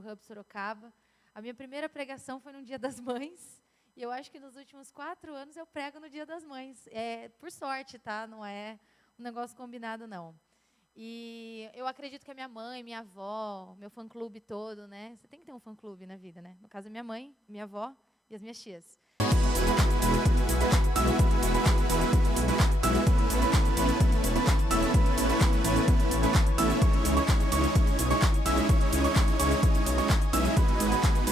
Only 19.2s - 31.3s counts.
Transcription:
Already playing: B4 G#5, reverse cymbal
19.20 shaker
19.32 G#3 B3 E4 F#4 B4 E5 B5, kick, closed hi-hat, crash, shaker
19.43 closed hi-hat
19.55 E1, open hi-hat, ride, shaker
19.67 G#3 B3 E4 F#4 B4 B5, closed hi-hat, shaker
19.78 kick, clap, closed hi-hat, shaker
19.90 closed hi-hat, shaker
20.02 E1 G#3 B3 E4 F#4 B4 B5, open hi-hat, ride, shaker
20.14 closed hi-hat, shaker
20.25 G#3 B3 E4 F#4 B4 B5, kick, closed hi-hat, shaker
20.37 closed hi-hat, shaker
20.49 B1, open hi-hat, ride, shaker
20.61 G#3 B3 E4 F#4 B4 B5, closed hi-hat, shaker
20.72 kick, clap, closed hi-hat, shaker
20.84 closed hi-hat, shaker
20.96 B1 G#3 B3 E4 F#4 E5 E6, open hi-hat, ride, shaker
21.07 closed hi-hat, shaker
21.19 G#3 B3 E4 F#4 B4 B5, kick, closed hi-hat, shaker
21.31 closed hi-hat
21.43 E1, open hi-hat, ride, shaker
21.54 G#3 B3 E4 F#4 B4 B5, closed hi-hat, shaker
21.66 kick, clap, closed hi-hat, shaker
21.78 closed hi-hat, shaker
21.90 E1 G#3 B3 E4 F#4 B4 B5, open hi-hat, ride, shaker
22.01 closed hi-hat, shaker
22.13 G#3 B3 E4 F#4 B4 B5, kick, closed hi-hat, shaker
22.25 closed hi-hat, shaker
22.36 B1, open hi-hat, ride, shaker
22.48 G#3 B3 E4 F#4 B4 B5, closed hi-hat, shaker
22.60 kick, clap, open hi-hat, shaker
22.72 closed hi-hat, shaker
22.83 B1 G#3 B3 E4 F#4 E5 E6, open hi-hat, ride, shaker
22.95 closed hi-hat, shaker
23.07 E3 A3 B3 C#4 E4 B4 C#5 A5 B5, kick, closed hi-hat, shaker
23.18 closed hi-hat
23.30 A1, open hi-hat, ride, shaker
23.42 A3 B3 C#4 E4 B4 B5, closed hi-hat, shaker
23.53 kick, clap, closed hi-hat, shaker
23.65 closed hi-hat, shaker
23.77 A1 A3 B3 C#4 E4 B4 B5, open hi-hat, ride, shaker
23.89 closed hi-hat, shaker
24.00 A3 B3 C#4 E4 B4 B5, kick, closed hi-hat, shaker
24.12 closed hi-hat, shaker
24.24 E1, open hi-hat, ride, shaker
24.35 A3 B3 C#4 E4 B4 B5, closed hi-hat, shaker
24.47 kick, clap, closed hi-hat, shaker
24.59 closed hi-hat, shaker
24.71 E1 A3 B3 C#4 E4 E5 E6, open hi-hat, ride, shaker
24.82 closed hi-hat, shaker
24.94 A3 B3 C#4 E4 B4 B5, kick, closed hi-hat, shaker
25.06 closed hi-hat
25.18 A1, open hi-hat, ride, shaker
25.29 A3 B3 C#4 E4 B4 B5, closed hi-hat, shaker
25.41 kick, clap, closed hi-hat, shaker
25.53 closed hi-hat, shaker
25.64 A1 A3 B3 C#4 E4 B4 B5, open hi-hat, ride, shaker
25.76 closed hi-hat, shaker
25.88 A3 B3 C#4 E4 B4 B5, kick, closed hi-hat, shaker
26.00 closed hi-hat, shaker
26.11 A1, open hi-hat, ride, shaker
26.23 A3 B3 C#4 E4 B4 B5, closed hi-hat, shaker
26.34 kick, clap, open hi-hat, shaker
26.46 closed hi-hat, shaker
26.58 A1 A3 B3 C#4 E4 E5 E6, open hi-hat, ride, shaker
26.70 closed hi-hat, shaker
26.82 G#3 C#4 D#4 E4 C#5 D#5 G#5 C#6, kick, closed hi-hat, shaker
26.93 closed hi-hat
27.05 C#2, open hi-hat, ride, shaker
27.17 G#3 C#4 D#4 E4 C#5 C#6, closed hi-hat, shaker
27.28 kick, clap, closed hi-hat, shaker
27.40 closed hi-hat, shaker
27.52 C#2 G#3 C#4 D#4 E4 C#5 C#6, open hi-hat, ride, shaker
27.64 closed hi-hat, shaker
27.75 G#3 C#4 D#4 E4 C#5 C#6, kick, closed hi-hat, shaker
27.87 closed hi-hat, shaker
27.99 B1, open hi-hat, ride, shaker
28.11 G#3 C#4 D#4 E4 C#5 C#6, closed hi-hat, shaker
28.22 kick, clap, closed hi-hat, shaker
28.34 closed hi-hat, shaker
28.46 B1 G#3 C#4 D#4 E4 E5 E6, open hi-hat, ride, shaker
28.57 closed hi-hat, shaker
28.69 G#3 C#4 D#4 E4 C#5 C#6, kick, closed hi-hat, shaker
28.81 closed hi-hat
28.93 C#2, open hi-hat, ride, shaker
29.04 G#3 C#4 D#4 E4 C#5 C#6, closed hi-hat, shaker
29.16 kick, clap, closed hi-hat, shaker
29.28 closed hi-hat, shaker
29.39 C#2 G#3 C#4 D#4 E4 C#5 C#6, open hi-hat, ride, shaker
29.51 closed hi-hat, shaker
29.63 G#3 C#4 D#4 E4 C#5 C#6, kick, closed hi-hat, shaker
29.75 closed hi-hat, shaker
29.86 B1, open hi-hat, ride, shaker
29.98 G#3 C#4 D#4 E4 C#5 C#6, closed hi-hat, shaker
30.10 kick, clap, open hi-hat, shaker
30.22 closed hi-hat, shaker
30.33 B1 G#3 C#4 D#4 E4 E5 E6, open hi-hat, ride, shaker
30.45 closed hi-hat, shaker
30.57 G#3 B3 D#4 F#4 B4 B5, kick, closed hi-hat, shaker
30.68 closed hi-hat
30.80 G#1, open hi-hat, ride, shaker
30.92 G#3 B3 D#4 F#4 B4 B5, closed hi-hat, shaker
31.03 kick, clap, closed hi-hat, shaker
31.15 closed hi-hat, shaker
31.27 G#1 G#3 B3 D#4 F#4 B4 B5, open hi-hat, ride, shaker

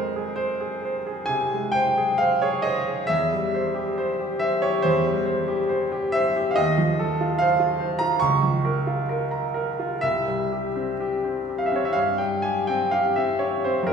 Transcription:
Already playing: F2 G#3 A#4 C5
0.16 G#4
0.36 C5
0.60 G#4
0.85 C5
1.07 G#4
1.26 C3 G#5
1.53 G#3
1.72 C5 G5
1.98 G#4
2.18 C5 F5
2.42 G#4 C#5
2.62 C5 D#5
2.87 G#4
3.07 E2 E5
3.33 G3
3.54 C5
3.75 G4
3.98 C5
4.20 G4
4.39 C5 E5
4.62 G4 C#5
4.82 E2 C5
5.06 G3
5.26 C5
5.48 G4
5.69 C5
5.92 G4
6.12 C5 E5
6.36 G4
6.51 F5
6.56 D#2 D#5
6.78 F3
6.99 A4
7.21 F4
7.38 C5 F5
7.60 F4
7.80 C5
7.99 F4 A#5
8.20 C#2 C#6
8.43 F3
8.65 A#4
8.87 F4
9.09 A#4
9.31 A#5
9.54 A#4
9.79 F4
10.01 C2 E5
10.28 G3
10.52 G4
10.76 C4
11.00 G4
11.24 C4
11.49 G4
11.58 F5
11.66 E5
11.72 C4
11.76 C#5
11.85 E5
11.93 G2 F5
12.18 G3 G5
12.42 G4 G#5
12.67 C4 G5
12.91 G4 F5
13.16 C4 E5
13.39 G4 C#5
13.64 C4 C5
13.83 F2 A#4

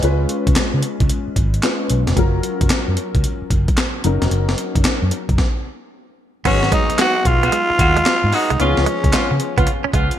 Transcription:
Already playing: D#5
0.02 C#2 G#3 C#4 F4 B4, closed hi-hat
0.29 closed hi-hat
0.47 C#2, kick, closed hi-hat
0.56 snare, clap, closed hi-hat
0.74 C#3
0.83 closed hi-hat
1.00 C#2, kick, closed hi-hat
1.09 closed hi-hat
1.28 muted fingered electric bass stroke
1.36 G#1, kick, closed hi-hat
1.54 closed hi-hat
1.63 G#3 C#4 F4 B4, snare, clap, closed hi-hat
1.90 B1, closed hi-hat
2.07 F1, snare, closed hi-hat
2.16 F#1 F#3 C#4 F4 A#4, kick, closed hi-hat
2.43 closed hi-hat
2.61 F#1, kick, closed hi-hat
2.70 muted fingered electric bass stroke, snare, clap, closed hi-hat
2.88 F#2
2.97 closed hi-hat
3.15 C#2, kick, closed hi-hat
3.24 closed hi-hat
3.42 muted fingered electric bass stroke
3.50 F#1, kick, closed hi-hat
3.68 kick, closed hi-hat
3.78 snare, clap, closed hi-hat
4.04 F#1 F#3 C#4 D#4 A#4, closed hi-hat
4.22 F1, snare, closed hi-hat
4.31 F#1, closed hi-hat
4.49 snare
4.58 closed hi-hat
4.75 F#1, kick, closed hi-hat
4.85 muted fingered electric bass stroke, snare, clap, closed hi-hat
5.02 F#2
5.11 closed hi-hat
5.29 F#1, kick, closed hi-hat
5.38 kick, snare
6.45 G#1 F#3 G#3 B3 C#4 D#4 F#4 G#4, kick, closed hi-hat, crash
6.63 snare
6.72 G#3 D#4, kick, closed hi-hat
6.90 muted clean electric guitar stroke, muted fingered electric bass stroke, closed hi-hat
6.99 G#3 B3 F#4, snare, clap, closed hi-hat
7.16 muted clean electric guitar stroke
7.25 B1 F4, kick, closed hi-hat
7.43 G#3 B3 F#4, closed hi-hat
7.52 G#3, closed hi-hat
7.70 muted clean electric guitar stroke, muted fingered electric bass stroke
7.79 D#2 G#3 B3 F#4, kick, closed hi-hat
7.97 G#3, closed hi-hat
8.06 F#3, snare, clap, closed hi-hat
8.24 G#2
8.32 G#3 B3 D#4 F#4, muted clean electric guitar stroke, open hi-hat
8.50 C2 G#3, closed hi-hat
8.59 C#2 D#3 B3 C#4 F4 G#4, closed hi-hat
8.66 F3
8.77 C#2, snare
8.86 G#3, closed hi-hat
9.04 C#2, muted clean electric guitar stroke, kick, closed hi-hat
9.13 G#3 B3 C#4 F4, muted fingered electric bass stroke, snare, clap, closed hi-hat
9.31 C#3, muted clean electric guitar stroke
9.40 closed hi-hat
9.57 C#2 B3 C#4 F4, kick, closed hi-hat
9.67 muted clean electric guitar stroke, closed hi-hat
9.84 C#4, muted fingered electric bass stroke
9.93 C#2 G#3 B3 C#4 F4, kick, closed hi-hat
10.11 closed hi-hat

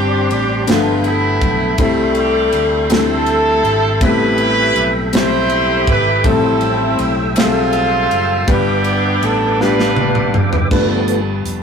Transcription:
Already playing: G1 G2 G3 C4 D4 F4 G4 C5 D5 C6
0.30 A1 G4, ride
0.67 G1 G2 F3 G3 A3 B3 D4 F4 A4 G5 B5, snare, ride
1.04 A3 B3 E4, ride
1.41 B1, kick, ride
1.78 C2 C3 G3 A3 C4 E4 A4 E5 C6, kick, ride
2.15 G4, ride
2.53 D2, ride
2.89 G3 A3 C4 D4 E4 A4, snare, ride
2.97 E4
3.26 ride
3.64 G#1, ride
4.01 A1 A2 G3 B3 C4 E4 G4 B4 E5 B5, kick, ride
4.08 A4
4.38 ride
4.75 B1, ride
5.13 G3 A3 C4 E4 G4 C5, snare, ride
5.50 ride
5.87 G#1 B4, kick, ride
6.24 A1 A2 F3 G3 C4 E4 A4 E5 E6, kick, ride
6.61 ride
6.99 B1, ride
7.36 G3 C4 F4 G#4 E5, snare, ride
7.44 A4
7.73 ride
8.11 F#1, ride
8.47 G1 G2 G3 B3 D4 F4 G4 B4 D6, kick, ride
8.84 ride
9.22 A1 A4, ride
9.60 G3 B3 D4 F4 G4 B4, snare
9.80 snare
9.96 high tom
10.15 mid tom
10.34 F#1, mid tom
10.53 floor tom
10.71 G1 G2 F3 G3 A3 B3 D4 F4 B4, kick, crash
11.08 closed hi-hat
11.45 F1, closed hi-hat

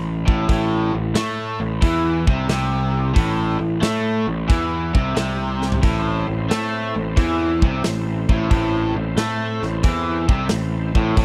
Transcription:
Already playing: A1 A2
0.27 A1 A2, kick
0.49 A1 A2, kick, open hi-hat
0.93 A1 A2
1.14 A2 A3, snare, open hi-hat
1.59 A1 A2
1.81 E2 E3, kick, open hi-hat
2.27 C2 C3, kick
2.49 C2 C3, snare, open hi-hat
3.14 A1 A2, kick, open hi-hat
3.59 A1 A2
3.81 A2 A3, snare, open hi-hat
4.27 A1 A2
4.48 E2 E3, kick, open hi-hat
4.94 C2 C3, kick
5.15 C2 C3, snare, open hi-hat
5.62 snare
5.72 floor tom
5.82 A1 A2 C4 E4 A4 C5, kick, open hi-hat
6.27 A1 A2
6.50 A2 A3, snare, open hi-hat
6.96 A1 A2
7.17 E2 E3, kick, open hi-hat
7.62 C2 C3, kick
7.84 A1 A2, snare, open hi-hat
8.29 A1 A2, kick
8.50 A1 A2 C4 E4 A4 C5, kick, open hi-hat
8.95 A1 A2
9.16 A2 A3, snare, open hi-hat
9.62 A1 A2, snare
9.83 E2 E3, kick, open hi-hat
10.29 C2 C3, kick
10.49 A1 A2, snare, open hi-hat
10.94 A1 A2, kick
11.16 A1 A2 C4 E4 A4 C5, kick, open hi-hat

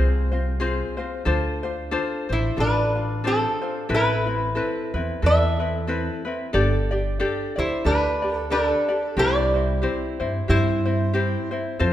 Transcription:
Already playing: C2 C4 F4 G#4 C5
0.32 C4 F4 C5
0.60 C4 F4 G#4 C5
0.97 C4 F4 C5
1.25 D2 D4 F4 A4 C5
1.63 D4 F4 C5
1.91 D4 F4 A4 C5
2.29 A1 D4 E4 C5
2.57 A1 D4 F4 A4 B4
2.61 D4
2.95 D4 F4
3.24 C4 D4 F4 A4 C5
3.61 D4 F4 C5
3.89 A1 C4 E4 A4 B4
3.94 E4 B4
4.27 C4 E4 B4
4.55 C4 E4 A4 B4
4.94 E2 C4 E4 B4
5.22 E2 C4 E4 A4 B4
5.26 E5
5.59 C4 E4 B4
5.87 C4 E4 A4 B4
6.25 C4 E4 B4
6.53 G1 D4 G4 A4 D5
6.91 D4 G4 D5
7.20 D4 G4 A4 D5
7.56 D2 D4 E4 G4 C5 D5
7.84 D2 D4 G4 A4 B4 D5
8.22 D4 G4 D5
8.37 A4
8.50 D4 G4 A4 D5
8.89 D4 G4 D5
9.17 C2 C4 E4 G4 C5 D5
9.54 C4 E4 C5
9.82 C4 E4 G4 C5
10.20 G2 C4 E4 C5
10.48 G2 C4 E4 G4 C5
10.85 C4 E4 C5
11.13 C4 E4 G4 C5
11.51 C4 E4 C5
11.79 F2 C4 F4 A4 C5

